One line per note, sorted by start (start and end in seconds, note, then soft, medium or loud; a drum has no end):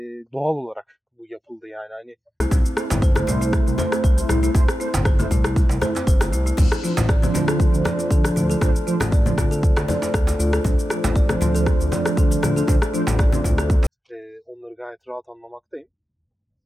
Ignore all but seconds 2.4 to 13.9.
2.40 shaker soft
2.51 2.62 C2 loud
2.51 2.60 A3 medium
2.51 2.64 C4 medium
2.51 2.60 E4 medium
2.51 2.60 C5 medium
2.51 kick loud
2.51 muted conga medium
2.51 djembe tone medium
2.51 low conga medium
2.51 shaker medium
2.66 shaker soft
2.77 2.85 A3 medium
2.77 2.89 E4 medium
2.77 2.85 E4 medium
2.77 2.85 C5 medium
2.77 cross-stick medium
2.77 shaker medium
2.90 3.23 G1 loud
2.90 djembe slap medium
2.90 muted conga soft
2.90 high conga medium
2.90 low conga medium
2.90 shaker medium
3.02 3.15 C5 medium
3.02 kick loud
3.02 shaker soft
3.15 4.40 A3 medium
3.15 3.26 A3 medium
3.15 4.40 E4 medium
3.15 4.40 C5 loud
3.15 cross-stick medium
3.15 high conga loud
3.15 shaker soft
3.27 3.61 C2 medium
3.27 3.40 E4 medium
3.27 muted conga medium
3.27 low conga loud
3.27 shaker medium
3.41 3.48 E4 medium
3.41 shaker soft
3.53 kick loud
3.53 cross-stick medium
3.53 shaker soft
3.67 3.76 C2 medium
3.67 shaker soft
3.78 3.91 C5 medium
3.78 muted conga soft
3.78 djembe slap medium
3.78 high conga loud
3.78 djembe tone medium
3.78 shaker soft
3.92 4.03 C4 medium
3.92 cross-stick medium
3.92 shaker soft
4.04 4.23 C2 medium
4.04 4.17 C5 medium
4.04 kick loud
4.04 shaker medium
4.18 muted conga medium
4.18 shaker medium
4.29 4.49 C2 medium
4.29 4.42 E4 medium
4.29 cross-stick medium
4.29 low conga medium
4.29 shaker medium
4.43 4.50 A3 medium
4.43 4.50 E4 medium
4.43 4.49 E4 medium
4.43 4.50 C5 medium
4.43 shaker soft
4.54 4.65 C2 loud
4.54 4.63 A3 loud
4.54 4.67 C4 medium
4.54 4.63 E4 medium
4.54 4.63 C5 loud
4.54 kick loud
4.54 muted conga medium
4.54 djembe tone medium
4.54 low conga medium
4.54 shaker medium
4.68 cross-stick medium
4.68 shaker soft
4.80 4.89 A3 medium
4.80 4.92 E4 medium
4.80 4.89 E4 medium
4.80 4.88 C5 loud
4.80 shaker medium
4.94 5.26 G1 loud
4.94 djembe slap loud
4.94 muted conga soft
4.94 high conga medium
4.94 low conga medium
4.94 shaker medium
5.05 5.18 C5 medium
5.05 kick loud
5.05 cross-stick medium
5.05 shaker soft
5.19 5.30 A3 medium
5.19 5.26 A3 medium
5.19 5.26 E4 medium
5.19 5.26 C5 loud
5.19 high conga loud
5.19 shaker soft
5.31 5.65 C2 medium
5.31 5.43 E4 medium
5.31 kick medium
5.31 muted conga medium
5.31 low conga medium
5.31 shaker medium
5.44 5.51 E4 medium
5.44 cross-stick medium
5.44 shaker soft
5.56 kick loud
5.56 djembe tone medium
5.56 shaker soft
5.69 5.79 C2 medium
5.69 djembe slap medium
5.69 shaker soft
5.81 5.90 A3 medium
5.81 5.90 E4 medium
5.81 5.95 C5 medium
5.81 5.90 C5 medium
5.81 cross-stick medium
5.81 muted conga soft
5.81 high conga loud
5.81 djembe tone medium
5.81 shaker medium
5.95 6.06 C4 medium
5.95 djembe slap medium
5.95 shaker soft
6.07 6.34 G1 loud
6.07 6.20 C5 medium
6.07 kick loud
6.07 shaker medium
6.21 cross-stick medium
6.21 muted conga medium
6.21 djembe slap medium
6.21 djembe tone medium
6.21 high conga medium
6.21 shaker medium
6.32 6.52 C2 medium
6.32 6.45 E4 medium
6.32 shaker medium
6.46 6.53 E4 medium
6.46 shaker soft
6.57 6.68 D2 loud
6.57 6.66 F3 medium
6.57 13.87 A3 medium
6.57 6.70 D4 medium
6.57 6.66 D4 medium
6.57 13.87 D4 medium
6.57 13.87 F4 medium
6.57 13.87 C5 medium
6.57 6.66 C5 medium
6.57 kick loud
6.57 crash medium
6.57 muted conga soft
6.57 djembe tone medium
6.57 low conga medium
6.57 shaker medium
6.72 cross-stick medium
6.72 shaker soft
6.83 6.92 F3 medium
6.83 6.92 D4 medium
6.83 6.96 F4 medium
6.83 6.92 C5 medium
6.83 shaker medium
6.97 7.30 A1 loud
6.97 djembe slap loud
6.97 muted conga soft
6.97 high conga medium
6.97 low conga medium
6.97 shaker medium
7.09 7.22 D5 medium
7.09 kick loud
7.09 cross-stick medium
7.09 shaker medium
7.22 8.46 F3 medium
7.22 7.33 C4 medium
7.22 8.46 D4 medium
7.22 8.46 C5 medium
7.22 high conga loud
7.22 shaker medium
7.34 7.68 D2 medium
7.34 7.47 F4 medium
7.34 muted conga medium
7.34 low conga loud
7.34 shaker medium
7.48 7.54 A4 medium
7.48 cross-stick loud
7.48 shaker medium
7.60 kick loud
7.60 shaker medium
7.73 7.82 D2 medium
7.73 shaker medium
7.85 7.98 D5 medium
7.85 cross-stick medium
7.85 muted conga soft
7.85 djembe slap medium
7.85 djembe tone medium
7.85 high conga medium
7.85 shaker soft
7.99 8.09 D4 medium
7.99 shaker medium
8.11 8.30 D2 medium
8.11 8.18 A4 medium
8.11 kick loud
8.11 shaker medium
8.25 cross-stick medium
8.25 muted conga soft
8.25 shaker medium
8.36 8.55 D2 medium
8.36 8.48 F4 medium
8.36 low conga medium
8.36 shaker medium
8.50 8.57 F3 medium
8.50 8.57 D4 medium
8.50 8.56 A4 medium
8.50 8.57 C5 medium
8.50 shaker medium
8.61 8.72 D2 loud
8.61 8.70 F3 medium
8.61 8.70 D4 medium
8.61 8.74 D4 medium
8.61 8.70 C5 loud
8.61 kick loud
8.61 cross-stick medium
8.61 muted conga soft
8.61 djembe tone medium
8.61 low conga medium
8.61 shaker medium
8.76 shaker medium
8.87 8.95 F3 medium
8.87 8.95 D4 medium
8.87 8.99 F4 medium
8.87 8.95 C5 loud
8.87 shaker medium
9.00 9.33 A1 loud
9.00 cross-stick medium
9.00 djembe slap loud
9.00 muted conga soft
9.00 high conga medium
9.00 low conga medium
9.00 shaker medium
9.12 9.25 D5 medium
9.12 kick loud
9.12 shaker medium
9.26 9.33 F3 medium
9.26 9.36 C4 medium
9.26 9.33 D4 medium
9.26 9.33 C5 loud
9.26 high conga loud
9.26 shaker medium
9.38 9.71 D2 medium
9.38 9.50 F4 medium
9.38 kick medium
9.38 cross-stick medium
9.38 muted conga soft
9.38 low conga loud
9.38 shaker medium
9.51 9.58 A4 medium
9.51 shaker medium
9.63 kick loud
9.63 shaker medium
9.76 9.86 D2 medium
9.76 cross-stick loud
9.76 djembe slap medium
9.76 shaker medium
9.88 9.97 F3 medium
9.88 9.97 D4 medium
9.88 9.97 C5 medium
9.88 10.01 D5 medium
9.88 muted conga soft
9.88 high conga loud
9.88 djembe tone medium
9.88 shaker medium
10.02 10.13 D4 medium
10.02 djembe slap medium
10.02 shaker medium
10.14 10.33 D2 medium
10.14 10.21 A4 medium
10.14 kick loud
10.14 cross-stick medium
10.14 shaker loud
10.27 djembe slap medium
10.27 muted conga soft
10.27 djembe tone medium
10.27 shaker medium
10.39 10.59 D2 medium
10.39 10.52 F4 medium
10.39 shaker medium
10.53 10.59 A4 medium
10.53 cross-stick medium
10.53 shaker medium
10.64 10.75 D2 loud
10.64 10.73 F3 medium
10.64 10.73 D4 medium
10.64 10.77 D4 medium
10.64 10.73 C5 medium
10.64 kick loud
10.64 muted conga medium
10.64 djembe tone medium
10.64 low conga loud
10.64 shaker loud
10.79 shaker medium
10.90 10.99 F3 medium
10.90 10.99 D4 medium
10.90 11.02 F4 medium
10.90 10.99 C5 medium
10.90 cross-stick medium
10.90 shaker medium
11.04 11.36 A1 loud
11.04 djembe slap loud
11.04 muted conga soft
11.04 high conga medium
11.04 low conga medium
11.04 shaker medium
11.16 11.29 D5 medium
11.16 kick loud
11.16 shaker medium
11.29 12.53 F3 medium
11.29 11.40 C4 medium
11.29 12.53 D4 medium
11.29 12.53 C5 loud
11.29 cross-stick medium
11.29 high conga loud
11.29 shaker medium
11.41 11.75 D2 medium
11.41 11.53 F4 medium
11.41 muted conga medium
11.41 low conga loud
11.41 shaker medium
11.55 11.61 A4 medium
11.55 shaker medium
11.66 kick loud
11.66 cross-stick medium
11.66 shaker medium
11.80 11.89 D2 medium
11.80 shaker medium
11.92 12.05 D5 medium
11.92 djembe slap medium
11.92 muted conga soft
11.92 djembe tone medium
11.92 high conga loud
11.92 shaker medium
12.05 12.16 D4 medium
12.05 cross-stick medium
12.05 shaker medium
12.17 12.37 D2 medium
12.17 12.25 A4 medium
12.17 kick loud
12.17 shaker medium
12.31 muted conga soft
12.31 shaker loud
12.43 12.62 D2 medium
12.43 12.55 F4 medium
12.43 cross-stick medium
12.43 low conga loud
12.43 shaker medium
12.56 12.64 F3 medium
12.56 12.64 D4 medium
12.56 12.63 A4 medium
12.56 12.64 C5 medium
12.56 shaker medium
12.68 12.78 D2 loud
12.68 12.77 F3 loud
12.68 12.77 D4 medium
12.68 12.80 D4 medium
12.68 12.77 C5 loud
12.68 kick loud
12.68 muted conga soft
12.68 djembe tone medium
12.68 low conga medium
12.68 shaker medium
12.82 cross-stick medium
12.82 shaker medium
12.94 13.02 F3 medium
12.94 13.02 D4 medium
12.94 13.06 F4 medium
12.94 13.02 C5 loud
12.94 shaker medium
13.07 13.40 A1 loud
13.07 djembe slap loud
13.07 muted conga soft
13.07 high conga medium
13.07 low conga medium
13.07 shaker medium
13.19 13.32 D5 medium
13.19 kick loud
13.19 cross-stick medium
13.19 shaker medium
13.32 13.40 F3 medium
13.32 13.43 C4 medium
13.32 13.40 D4 medium
13.32 13.40 C5 loud
13.32 high conga loud
13.32 shaker medium
13.44 13.78 D2 medium
13.44 13.57 F4 medium
13.44 kick medium
13.44 muted conga medium
13.44 low conga loud
13.44 shaker medium
13.58 13.64 A4 medium
13.58 cross-stick medium
13.58 shaker medium
13.70 kick loud
13.70 shaker medium
13.83 13.87 D2 medium
13.83 djembe slap medium